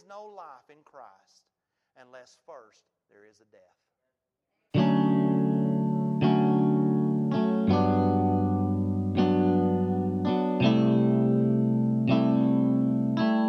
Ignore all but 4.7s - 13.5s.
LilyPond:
\new Staff \with { instrumentName = "Clean electric guitar" } { \time 4/4 \key d \major \tempo 4 = 82 <d fis a cis'>2 <d fis a cis'>4. <fis a cis'>8 | <g, fis b d'>2 <g, fis b d'>4. <fis b d'>8 | <c g a e'>2 <c g a e'>4. <g a e'>8 | }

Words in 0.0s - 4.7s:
no life in Christ unless first there is a death.